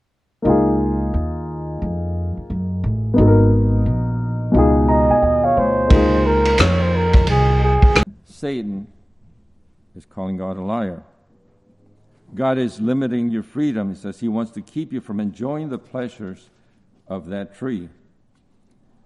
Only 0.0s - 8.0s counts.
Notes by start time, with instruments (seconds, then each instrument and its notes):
0.42 upright bass C#2, upright piano A#3 D#4
0.47 upright piano F4 G#4
1.14 upright bass D#2
1.82 upright bass F2
2.37 muted upright bass stroke
2.50 upright bass F#2
2.84 upright bass A1
3.14 upright piano B3 D#4
3.18 upright bass G#1, upright piano F#4 A4
3.27 upright piano A#4
3.86 upright bass A#1
4.52 upright bass C#2, upright piano B2 D#4
4.56 upright piano F4 G#4
4.88 flugelhorn D#5, upright piano A#5
5.10 upright piano G#5, muted upright bass stroke
5.22 upright bass D#2, upright piano G#5
5.43 flugelhorn C#5, upright piano F5
5.57 upright bass D2, flugelhorn C5, upright piano C#5
5.88 upright bass C#2, upright piano A#3 D#4, kick, ride
5.92 upright piano F4 G#4
6.26 flugelhorn A#4
6.45 ride
6.58 upright bass F2, flugelhorn C#5, cross-stick, hi-hat pedal, ride
6.82 flugelhorn C5
6.96 flugelhorn A#4
7.13 kick, cross-stick, ride
7.27 upright bass C2, flugelhorn G#4, ride
7.64 flugelhorn G#4
7.82 muted upright bass stroke, kick, ride
7.95 upright bass C#2, cross-stick, hi-hat pedal, ride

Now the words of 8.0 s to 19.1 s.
Satan is calling God a liar. God is limiting your freedom. He says he wants to keep you from enjoying the pleasures of that tree.